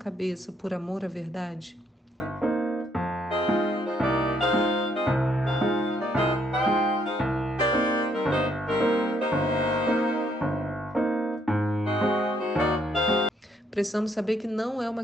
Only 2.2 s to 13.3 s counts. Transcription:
2.20 2.34 G1 medium
2.42 2.79 A#3 soft
2.42 2.79 C4 soft
2.42 2.80 D#4 medium
2.95 3.41 F2 medium
3.30 3.80 C4 medium
3.30 3.80 F4 medium
3.30 3.80 G#4 medium
3.30 3.80 D#5 medium
3.48 3.86 G#3 soft
3.48 3.85 D#4 soft
3.48 3.86 F4 medium
3.85 4.01 G#3 medium
3.85 4.00 D#4 medium
3.85 4.01 F4 medium
3.85 4.00 C5 medium
4.00 4.47 C2 medium
4.00 4.35 A#3 medium
4.00 4.35 D#4 medium
4.00 4.35 G4 medium
4.00 4.35 D5 medium
4.41 4.88 D#4 medium
4.41 4.88 G#4 medium
4.41 4.88 C5 loud
4.41 4.89 F5 loud
4.53 4.91 G#3 soft
4.53 4.91 D#4 soft
4.53 4.92 F4 medium
4.95 5.09 C4 medium
4.95 5.10 F4 medium
4.95 5.10 G#4 medium
4.95 5.10 D#5 medium
5.06 5.53 C2 medium
5.06 5.53 C3 medium
5.46 5.94 D#4 medium
5.46 5.94 G#4 medium
5.46 5.95 C5 medium
5.46 5.94 F5 medium
5.61 5.99 G#3 soft
5.61 5.99 D#4 soft
5.61 5.99 F4 medium
5.99 6.14 A#3 medium
5.99 6.14 D#4 medium
5.99 6.14 G4 medium
5.99 6.14 D5 medium
6.15 6.61 C2 medium
6.15 6.32 C4 medium
6.15 6.33 F4 medium
6.15 6.32 G#4 medium
6.15 6.32 D#5 medium
6.52 7.01 F4 medium
6.52 7.01 C5 loud
6.52 7.01 D#5 medium
6.52 7.01 G5 loud
6.66 7.04 G#3 soft
6.66 7.05 D#4 soft
6.66 7.05 F4 medium
7.05 7.20 D#4 medium
7.05 7.21 G#4 medium
7.05 7.21 C5 medium
7.05 7.20 F5 medium
7.19 7.66 C2 medium
7.59 8.07 C4 medium
7.59 8.08 G4 medium
7.59 8.07 A#4 medium
7.59 8.07 D5 loud
7.73 8.11 A#3 soft
7.73 8.11 C4 soft
7.73 8.12 D#4 medium
8.13 8.28 G3 medium
8.13 8.28 C4 medium
8.13 8.28 D#4 medium
8.13 8.28 A#4 medium
8.26 8.73 G1 medium
8.31 8.47 A#3 medium
8.31 8.47 D#4 medium
8.31 8.47 G4 medium
8.31 8.46 C5 medium
8.67 9.15 G3 medium
8.67 9.15 C4 medium
8.67 9.15 D#4 medium
8.67 9.15 A#4 medium
8.80 9.18 A#3 soft
8.80 9.18 C4 soft
8.80 9.18 D#4 medium
9.21 10.92 A#3 medium
9.21 10.92 D#4 medium
9.21 10.92 G4 medium
9.21 10.92 C5 loud
9.32 9.79 G1 medium
9.87 10.25 A#3 soft
9.87 10.25 C4 soft
9.87 10.25 D#4 medium
10.41 10.87 G1 medium
10.95 11.32 A#3 soft
10.95 11.32 C4 soft
10.95 11.33 D#4 medium
11.48 11.94 G#2 medium
11.86 12.34 C4 medium
11.86 12.34 F#4 medium
11.86 12.34 G#4 medium
11.86 12.34 D#5 medium
12.01 12.39 G#3 medium
12.01 12.39 C4 soft
12.01 12.39 F#4 medium
12.39 12.55 G#3 medium
12.39 12.56 D#4 medium
12.39 12.56 F#4 medium
12.39 12.56 C5 medium
12.55 13.01 D#2 medium
12.55 12.73 A#3 medium
12.55 12.74 D#4 medium
12.55 12.74 F#4 medium
12.55 12.74 D5 medium
12.94 13.29 D#4 medium
12.94 13.29 G#4 medium
12.94 13.29 C5 medium
12.94 13.29 F5 loud
13.08 13.29 G#3 soft
13.08 13.29 C4 soft
13.08 13.29 F#4 soft

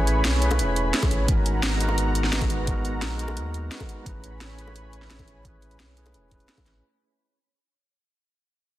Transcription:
0.00 0.26 A1 loud
0.00 0.39 A3 medium
0.00 0.40 C#4 medium
0.00 0.42 E4 medium
0.00 0.44 G#4 medium
0.00 0.45 B4 loud
0.00 0.96 C#5 medium
0.00 1.26 C#5 medium
0.00 1.26 G#5 medium
0.00 1.26 B5 medium
0.07 closed hi-hat medium
0.25 0.61 B1 loud
0.25 snare loud
0.25 closed hi-hat medium
0.39 0.91 A3 medium
0.39 0.91 C#4 medium
0.39 0.92 E4 medium
0.39 closed hi-hat medium
0.44 0.93 G#4 medium
0.44 0.94 B4 medium
0.51 closed hi-hat soft
0.51 high bongo medium
0.59 0.93 E1 medium
0.59 closed hi-hat medium
0.76 closed hi-hat medium
0.92 1.26 A3 medium
0.92 1.26 C#4 medium
0.92 1.27 E4 medium
0.92 1.27 G#4 medium
0.92 1.27 C#5 medium
0.92 snare loud
0.92 closed hi-hat medium
1.03 kick loud
1.03 closed hi-hat soft
1.03 high bongo medium
1.11 1.27 A1 medium
1.11 closed hi-hat medium
1.25 3.04 G#1 medium
1.25 1.76 G#3 medium
1.25 1.78 B3 medium
1.25 4.03 B3 medium
1.25 1.79 D#4 medium
1.25 4.03 F#5 medium
1.25 4.03 A#5 medium
1.25 kick loud
1.25 closed hi-hat medium
1.30 1.79 F#4 medium
1.30 1.80 A#4 medium
1.46 closed hi-hat medium
1.63 snare loud
1.63 closed hi-hat medium
1.77 2.29 G#3 medium
1.77 2.30 B3 medium
1.77 2.31 D#4 medium
1.77 closed hi-hat medium
1.82 2.32 F#4 medium
1.82 2.33 A#4 medium
1.89 high bongo medium
1.98 closed hi-hat medium
2.15 closed hi-hat medium
2.24 snare soft
2.31 2.63 G#3 medium
2.31 2.65 B3 medium
2.31 2.65 D#4 medium
2.31 2.66 F#4 medium
2.31 2.66 B4 medium
2.31 snare loud
2.31 closed hi-hat medium
2.41 kick loud
2.41 closed hi-hat soft
2.41 high bongo medium
2.50 closed hi-hat medium
2.64 3.15 G#3 medium
2.64 3.16 B3 medium
2.64 3.17 D#4 medium
2.64 kick loud
2.64 closed hi-hat medium
2.69 3.18 F#4 medium
2.69 3.19 A#4 medium
2.85 closed hi-hat medium
3.02 3.38 A#1 loud
3.02 snare loud
3.02 closed hi-hat medium
3.16 3.68 G#3 medium
3.16 3.69 B3 medium
3.16 3.70 D#4 medium
3.16 closed hi-hat medium
3.21 3.71 F#4 medium
3.21 3.71 A#4 medium
3.28 high bongo medium
3.37 3.70 D#2 medium
3.37 closed hi-hat medium
3.54 closed hi-hat medium
3.70 4.03 G#3 medium
3.70 4.04 B3 medium
3.70 4.04 D#4 medium
3.70 4.04 F#4 medium
3.70 4.05 B4 medium
3.70 snare loud
3.70 closed hi-hat medium
3.80 kick medium
3.80 closed hi-hat soft
3.80 high bongo medium
3.89 closed hi-hat medium
4.03 5.81 A1 medium
4.03 4.54 A3 medium
4.03 4.55 C#4 medium
4.03 4.56 E4 medium
4.03 6.81 C#5 medium
4.03 6.81 G#5 medium
4.03 6.81 B5 medium
4.03 kick loud
4.03 closed hi-hat medium
4.08 4.57 G#4 medium
4.08 4.58 B4 medium
4.24 closed hi-hat medium
4.41 snare loud
4.41 closed hi-hat medium
4.55 5.07 A3 medium
4.55 5.08 C#4 medium
4.55 5.08 E4 medium
4.55 closed hi-hat medium
4.60 5.09 G#4 medium
4.60 5.10 B4 medium
4.67 high bongo medium
4.76 closed hi-hat medium
4.93 closed hi-hat medium
5.02 snare soft
5.09 5.40 A3 medium
5.09 5.42 C#4 medium
5.09 5.43 E4 medium
5.09 5.43 G#4 medium
5.09 5.44 C#5 medium
5.09 snare loud
5.09 closed hi-hat medium
5.19 kick loud
5.19 closed hi-hat soft
5.19 high bongo medium
5.28 closed hi-hat medium
5.41 5.93 A3 medium
5.41 5.94 C#4 medium
5.41 5.95 E4 medium
5.41 kick loud
5.41 closed hi-hat medium
5.46 5.96 G#4 medium
5.46 5.96 B4 medium
5.62 closed hi-hat medium
5.71 closed hi-hat soft
5.79 6.16 B1 medium
5.79 snare loud
5.79 closed hi-hat medium
5.95 6.27 A3 medium
5.95 6.29 C#4 medium
5.95 6.30 E4 medium
5.95 6.30 G#4 medium
5.95 6.31 B4 medium
5.95 closed hi-hat medium
6.06 closed hi-hat soft
6.06 high bongo medium
6.14 6.47 E1 medium
6.14 closed hi-hat medium
6.28 6.80 A3 medium
6.28 6.81 C#4 medium
6.28 6.81 E4 medium
6.28 kick medium
6.28 closed hi-hat medium
6.33 6.82 G#4 medium
6.33 6.83 B4 medium
6.40 closed hi-hat soft
6.49 snare loud
6.49 closed hi-hat medium
6.58 kick medium
6.58 closed hi-hat soft
6.58 high bongo medium
6.66 6.82 A1 medium
6.66 snare soft
6.66 closed hi-hat medium

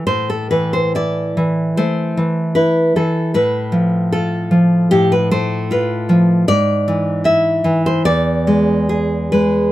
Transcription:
0.07 1.73 A2 medium
0.07 0.28 C5 medium
0.30 0.50 A4 medium
0.51 1.36 E3 medium
0.51 0.72 B4 medium
0.73 0.95 C5 medium
0.95 2.17 E4 soft
0.95 1.74 D5 medium
1.37 2.16 E3 soft
1.77 2.97 A3 soft
1.77 2.54 C5 medium
2.17 2.95 E3 medium
2.55 3.35 E4 medium
2.55 2.94 B4 medium
2.96 3.36 E3 soft
2.96 3.34 A4 medium
3.34 4.87 A2 medium
3.34 4.10 B4 medium
3.72 4.50 F3 medium
4.12 5.32 F4 soft
4.12 4.88 A4 medium
4.51 5.72 F3 medium
4.91 6.45 A2 medium
4.91 5.12 G4 medium
5.12 5.31 B4 medium
5.31 6.49 A3 medium
5.31 5.70 C5 medium
5.71 6.48 F4 medium
5.71 6.46 B4 medium
6.09 6.47 F3 medium
6.48 7.99 G#2 medium
6.48 7.22 D5 medium
6.88 7.63 E3 medium
7.24 8.03 E4 medium
7.24 7.81 E5 medium
7.64 8.04 E3 medium
7.86 8.05 C5 medium
8.05 9.71 E2 medium
8.05 9.28 D5 loud
8.47 9.31 G#3 medium
8.89 9.71 G#4 medium
9.32 9.71 G#3 soft
9.32 9.71 B4 medium

